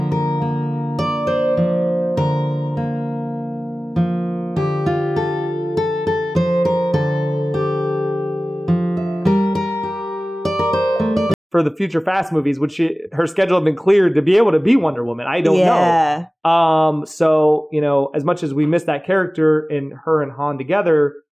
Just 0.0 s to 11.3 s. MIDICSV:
0, 0, Header, 1, 2, 480
1, 0, Start_track
1, 0, Tempo, 585366
1, 1781, Time_signature, 4, 2, 24, 8
1, 2266, Tempo, 600000
1, 4666, Tempo, 583658
1, 9251, End_track
2, 0, Start_track
2, 0, Title_t, "Steel-string acoustic guitar"
2, 0, Program_c, 0, 25
2, 0, Note_on_c, 0, 50, 83
2, 0, Note_on_c, 0, 53, 51
2, 0, Note_on_c, 0, 58, 54
2, 0, Note_on_c, 0, 70, 76
2, 85, Note_off_c, 0, 70, 0
2, 95, Note_on_c, 0, 70, 85
2, 338, Note_off_c, 0, 58, 0
2, 341, Note_on_c, 0, 58, 43
2, 809, Note_on_c, 0, 74, 116
2, 1038, Note_off_c, 0, 70, 0
2, 1041, Note_on_c, 0, 72, 89
2, 1286, Note_off_c, 0, 53, 0
2, 1289, Note_on_c, 0, 53, 63
2, 1535, Note_off_c, 0, 74, 0
2, 1773, Note_off_c, 0, 72, 0
2, 1779, Note_off_c, 0, 50, 0
2, 1782, Note_on_c, 0, 50, 75
2, 1782, Note_on_c, 0, 70, 110
2, 2261, Note_off_c, 0, 58, 0
2, 2271, Note_on_c, 0, 58, 43
2, 3220, Note_off_c, 0, 53, 0
2, 3224, Note_on_c, 0, 53, 66
2, 3702, Note_off_c, 0, 50, 0
2, 3705, Note_on_c, 0, 50, 73
2, 3707, Note_on_c, 0, 67, 79
2, 3710, Note_off_c, 0, 70, 0
2, 3712, Note_off_c, 0, 58, 0
2, 3946, Note_on_c, 0, 65, 77
2, 4186, Note_on_c, 0, 69, 88
2, 4428, Note_off_c, 0, 67, 0
2, 4662, Note_off_c, 0, 65, 0
2, 4662, Note_off_c, 0, 69, 0
2, 4672, Note_on_c, 0, 69, 101
2, 4906, Note_off_c, 0, 69, 0
2, 4916, Note_on_c, 0, 69, 93
2, 5138, Note_off_c, 0, 53, 0
2, 5148, Note_on_c, 0, 53, 69
2, 5152, Note_off_c, 0, 69, 0
2, 5158, Note_on_c, 0, 72, 100
2, 5393, Note_off_c, 0, 72, 0
2, 5396, Note_on_c, 0, 70, 98
2, 5598, Note_off_c, 0, 50, 0
2, 5628, Note_off_c, 0, 70, 0
2, 5629, Note_on_c, 0, 50, 70
2, 5631, Note_on_c, 0, 69, 103
2, 6127, Note_on_c, 0, 67, 79
2, 6590, Note_off_c, 0, 69, 0
2, 7054, Note_off_c, 0, 53, 0
2, 7064, Note_on_c, 0, 53, 71
2, 7299, Note_off_c, 0, 67, 0
2, 7302, Note_on_c, 0, 76, 53
2, 7514, Note_off_c, 0, 76, 0
2, 7517, Note_off_c, 0, 50, 0
2, 7536, Note_on_c, 0, 55, 83
2, 7543, Note_off_c, 0, 53, 0
2, 7546, Note_on_c, 0, 70, 105
2, 7771, Note_off_c, 0, 70, 0
2, 7781, Note_on_c, 0, 70, 110
2, 8013, Note_on_c, 0, 67, 49
2, 8518, Note_off_c, 0, 67, 0
2, 8521, Note_on_c, 0, 74, 113
2, 8621, Note_off_c, 0, 70, 0
2, 8637, Note_on_c, 0, 70, 88
2, 8749, Note_off_c, 0, 74, 0
2, 8752, Note_on_c, 0, 72, 100
2, 8969, Note_on_c, 0, 57, 66
2, 9105, Note_off_c, 0, 72, 0
2, 9108, Note_on_c, 0, 74, 91
2, 9210, Note_off_c, 0, 57, 0
2, 9214, Note_off_c, 0, 55, 0
2, 9214, Note_on_c, 0, 55, 72
2, 9219, Note_off_c, 0, 74, 0
2, 9232, Note_off_c, 0, 70, 0
2, 9251, Note_off_c, 0, 55, 0
2, 9251, End_track
0, 0, End_of_file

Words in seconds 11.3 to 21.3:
for the future Fast movies, would she her schedule have been cleared to be able to be Wonder Woman? I don't know. Um, so you know, as much as we miss that character and her and Han together,